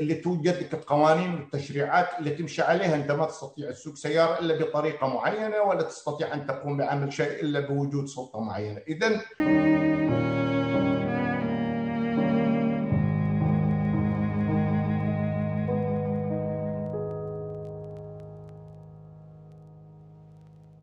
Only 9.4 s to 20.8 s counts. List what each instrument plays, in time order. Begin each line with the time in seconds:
Already playing: grand piano D#2 D#3 G3 C#4, cello D#4
9.45 grand piano D#3 G3 C#4
10.07 grand piano A#2, cello C#4
10.73 grand piano D#3 G3 C#4
11.07 cello B3
11.41 cello A#3
12.16 grand piano D#3 G3 C#4
12.88 grand piano G#1, cello G#3
13.41 grand piano D#2
13.93 grand piano G#2
14.48 grand piano D#3
15.06 grand piano G#3
15.68 grand piano B3
16.30 grand piano D#4
16.93 grand piano G#4